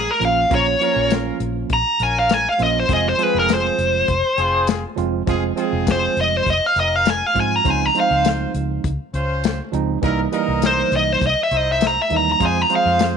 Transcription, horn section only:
0.50 0.66 C#4 medium
0.50 0.67 F4 medium
0.50 0.67 A#4 medium
0.80 1.40 C#4 medium
0.80 1.40 F4 medium
0.80 1.40 A#4 medium
2.00 2.45 C#4 medium
2.00 2.45 F4 medium
2.00 2.45 A#4 medium
2.89 3.05 C4 medium
2.89 3.05 F4 medium
2.89 3.05 G#4 medium
3.19 3.79 C4 medium
3.19 3.79 F4 medium
3.19 3.78 G#4 medium
4.37 4.83 C4 medium
4.37 4.83 F4 medium
4.37 4.83 G#4 medium
5.28 5.43 C4 medium
5.28 5.43 F4 medium
5.28 5.43 G#4 medium
5.57 6.17 C4 medium
5.57 6.17 F4 medium
5.57 6.17 G#4 medium
6.76 7.22 C4 medium
6.76 7.22 F4 medium
6.76 7.21 A#4 medium
7.65 7.81 C#4 medium
7.65 7.81 F4 medium
7.65 7.81 C5 medium
7.95 8.55 F4 medium
7.95 8.55 C5 medium
9.14 9.59 C#4 medium
9.14 9.59 F4 medium
9.14 9.59 C5 medium
10.03 10.19 D#4 medium
10.03 10.19 E4 medium
10.03 10.19 A#4 medium
10.33 10.92 D#4 medium
10.33 10.92 A#4 loud
11.51 11.97 D#4 medium
11.51 11.97 E4 medium
11.51 11.97 C5 medium
12.41 12.56 F4 medium
12.41 12.56 G#4 medium
12.41 12.57 C5 medium
12.70 13.17 F4 medium
12.70 13.17 G#4 medium
12.70 13.17 C5 medium

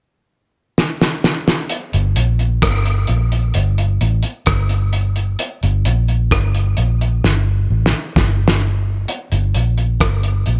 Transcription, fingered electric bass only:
1.94 2.15 G1 medium
2.17 2.59 A#1 medium
2.63 3.05 G1 medium
3.09 3.51 A#1 medium
3.55 3.97 G1 medium
4.01 4.22 A1 medium
4.47 5.35 G1 medium
5.63 5.84 G1 medium
5.86 6.28 A#1 medium
6.32 6.74 G1 medium
6.78 7.20 A#1 medium
7.24 7.66 G1 medium
7.70 7.92 A1 medium
8.17 9.05 G1 medium
9.32 9.53 G1 medium
9.55 9.97 A#1 medium
10.01 10.43 G1 medium
10.47 10.60 A#1 medium

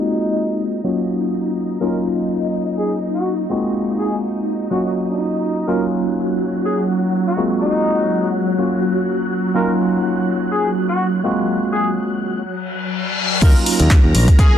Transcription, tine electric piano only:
0.00 0.79 G#3 medium
0.00 0.79 A#3 medium
0.00 0.80 C4 medium
0.00 0.80 F4 medium
0.00 0.80 F#4 loud
0.84 1.76 F#3 medium
0.84 1.76 A#3 medium
0.84 1.77 C#4 medium
0.84 1.77 F4 medium
0.84 1.77 F#4 medium
1.80 3.46 F#3 medium
1.80 3.46 A#3 medium
1.80 3.46 C#4 medium
1.80 3.46 D#4 medium
1.80 3.47 F4 loud
3.50 4.67 G#3 medium
3.50 4.67 A#3 medium
3.50 4.67 C4 medium
3.50 4.67 F4 medium
3.50 4.67 F#4 loud
4.70 5.63 F#3 medium
4.70 5.63 A#3 medium
4.70 5.64 C#4 medium
4.70 5.64 F4 medium
4.70 5.64 F#4 medium
5.67 7.33 F#3 medium
5.67 7.33 A#3 medium
5.67 7.33 C#4 medium
5.67 7.33 D#4 medium
5.67 7.33 F4 loud
7.37 8.54 G#3 medium
7.37 8.54 A#3 medium
7.37 8.54 C4 medium
7.37 8.54 F4 medium
7.37 8.54 F#4 medium
8.58 9.50 F#3 medium
8.58 9.51 A#3 medium
8.58 9.51 C#4 medium
8.58 9.51 F4 medium
8.58 9.51 F#4 medium
9.54 11.20 F#3 medium
9.54 11.20 A#3 medium
9.54 11.20 C#4 medium
9.54 11.20 D#4 medium
9.54 11.20 F4 loud
11.24 12.41 G#3 medium
11.24 12.41 A#3 medium
11.24 12.41 C4 medium
11.24 12.41 F4 medium
11.24 12.42 F#4 loud
13.42 14.58 F#3 loud
13.42 14.58 A#3 medium
13.42 14.58 C#4 medium
13.42 14.58 D#4 medium
13.42 14.58 F4 loud

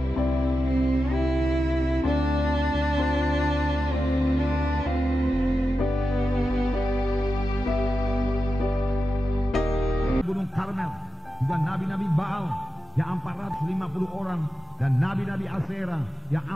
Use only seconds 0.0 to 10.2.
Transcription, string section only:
0.00 9.50 D3 medium
0.00 2.01 G3 medium
0.00 3.88 C4 medium
0.00 2.01 E4 medium
2.03 5.75 A3 medium
2.03 5.75 F4 medium
3.92 5.77 B4 medium
5.78 9.50 G3 medium
5.78 9.50 B3 medium
5.78 9.50 G4 medium
9.53 10.21 A#2 medium
9.53 10.21 G3 medium
9.53 10.21 A#3 medium
9.53 10.21 G4 loud

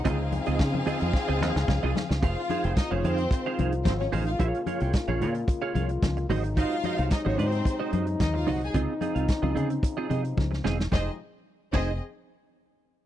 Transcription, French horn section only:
0.00 2.05 D#4 loud
0.05 2.05 C#3 medium
0.05 2.05 F3 medium
0.05 2.05 C4 medium
2.22 4.37 D#3 medium
2.22 6.26 G#3 medium
2.22 4.38 C4 medium
2.22 6.26 F4 medium
4.38 6.27 C#3 medium
4.38 6.27 A#3 medium
6.30 8.72 C3 medium
6.30 8.72 F#3 medium
6.30 8.72 G#3 medium
6.30 10.75 D#4 loud
8.73 10.75 C#3 medium
8.73 10.75 F3 medium
8.73 10.75 C4 medium
10.92 11.17 C3 medium
10.92 11.17 F3 medium
10.92 11.17 G#3 medium
10.92 11.17 D#4 medium

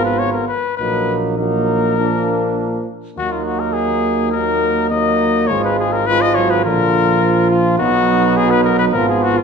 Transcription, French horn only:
0.00 0.49 B3 medium
0.80 1.35 A#3 medium
1.38 1.97 A#3 medium
1.98 2.87 A#3 medium
3.18 4.31 A#3 medium
4.35 4.91 A#3 medium
4.92 5.52 A#3 medium
5.50 6.07 G#3 medium
6.07 6.36 G#3 medium
6.38 6.65 F#3 medium
6.66 7.82 F3 medium
7.80 8.94 B3 medium
8.94 9.43 B3 medium

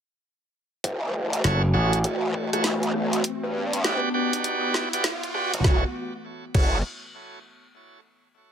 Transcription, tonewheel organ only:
1.44 1.62 E4 medium
1.44 1.62 F#4 medium
1.44 1.62 A4 medium
1.44 1.63 C#5 loud
1.74 1.99 E4 medium
1.74 1.99 F#4 medium
1.74 1.99 A4 medium
1.74 1.99 C#5 loud
2.53 2.64 E4 medium
2.53 2.64 F#4 medium
2.53 2.64 A4 medium
2.53 2.64 C#5 medium
3.84 4.09 F#4 medium
3.84 4.09 G4 medium
3.84 4.09 B4 medium
3.84 4.09 D5 loud
4.14 4.89 F#4 medium
4.14 4.89 G4 medium
4.14 4.89 B4 medium
4.14 4.89 D5 medium
4.93 5.04 F#4 medium
4.93 5.04 G4 medium
4.93 5.04 B4 medium
4.93 5.04 D5 medium
5.34 5.52 F#4 medium
5.34 5.53 G4 medium
5.34 5.52 B4 medium
5.34 5.53 D5 medium
5.65 5.84 E4 medium
5.65 5.84 F#4 medium
5.65 5.84 A4 medium
5.65 5.84 C#5 medium
6.54 6.78 E4 medium
6.54 6.78 F#4 medium
6.54 6.78 A4 medium
6.54 6.78 C#5 loud

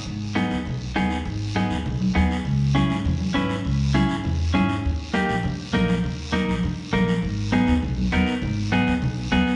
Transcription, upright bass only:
0.06 0.42 G#1 medium
0.51 0.63 D#2 medium
0.66 0.90 B1 medium
0.96 1.20 D#2 medium
1.25 1.61 G#1 loud
1.71 1.83 D#2 medium
1.86 2.09 B1 loud
2.15 2.39 D#2 medium
2.45 2.81 C#2 medium
2.90 3.02 G#1 medium
3.05 3.29 E2 medium
3.35 3.59 G#1 medium
3.65 4.01 C#2 medium
4.10 4.21 G#1 medium
4.25 4.48 E2 loud
4.55 4.78 G#1 loud
4.85 5.20 D#2 medium
5.29 5.41 A#1 medium
5.44 5.68 G2 medium
5.74 5.98 A#1 medium
6.04 6.39 D#2 medium
6.48 6.60 A#1 medium
6.63 6.87 G2 loud
6.93 7.17 A#1 medium
7.23 7.59 G#1 medium
7.68 7.80 D#2 medium
7.83 8.06 B1 loud
8.12 8.36 D#2 medium
8.42 8.78 G#1 medium
8.87 8.99 D#2 medium
9.02 9.26 B1 loud
9.32 9.55 D#2 medium

